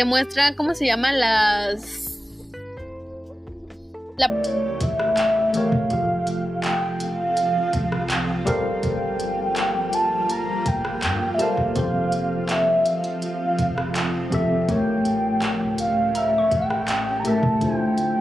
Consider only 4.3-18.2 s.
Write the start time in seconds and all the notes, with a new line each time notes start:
Already playing: C#2 C#3 A3 E4 G4 A#4 C#5 D5
4.44 C#5, closed hi-hat
4.81 A1 E5, kick, closed hi-hat
4.99 cross-stick
5.17 clap, closed hi-hat
5.53 E3 A3 G4 A#4 F5, closed hi-hat
5.57 C#5
5.72 A2, kick
5.89 F1 F3 C4 F4 G4 G#4 A4, kick, closed hi-hat
5.93 F5
5.99 A4
6.27 closed hi-hat
6.64 G5, clap, closed hi-hat
6.95 G5
7.00 F5, closed hi-hat
7.37 closed hi-hat
7.73 C2, kick, closed hi-hat
7.92 cross-stick
8.10 clap, closed hi-hat
8.45 G1 G3 A#3 F4 G4 A4 A#4 C5 F5, kick, closed hi-hat
8.83 G1 G5, kick, closed hi-hat
9.20 closed hi-hat
9.56 clap, closed hi-hat
9.93 A5, closed hi-hat
10.30 A#5, closed hi-hat
10.66 G1 G5, kick, closed hi-hat
10.85 cross-stick
11.02 G2, clap, closed hi-hat
11.34 E5
11.38 G3 G4 A4 A#4 C5 F5 A5, closed hi-hat
11.57 G1, kick
11.75 F1 F3 C4 F4 G4 A4 C5 C6, kick, closed hi-hat
12.12 closed hi-hat
12.49 E5, clap, closed hi-hat
12.86 F5, closed hi-hat
13.04 closed hi-hat
13.22 closed hi-hat
13.59 F1, kick, closed hi-hat
13.78 cross-stick
13.96 clap, closed hi-hat
14.30 F1 F3 C4 G4 A4, kick, closed hi-hat
14.34 E5
14.67 A1 A2 A3 C#4 G4 A#4 G5, kick, closed hi-hat
14.71 C#5
15.05 closed hi-hat
15.42 clap, closed hi-hat
15.60 C#2
15.78 F5, closed hi-hat
16.15 E5 A#5, closed hi-hat
16.38 C#6
16.51 A1 G5, kick, closed hi-hat
16.61 E6
16.70 cross-stick
16.88 clap, closed hi-hat
17.19 A#5
17.23 A2 A3 G4 A#4 A5, closed hi-hat
17.28 E5
17.43 A2, kick
17.60 D1 D3 A3 E4 F4 G5, kick, closed hi-hat
17.64 C5
17.98 closed hi-hat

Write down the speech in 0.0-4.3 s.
muestra cómo se llaman las la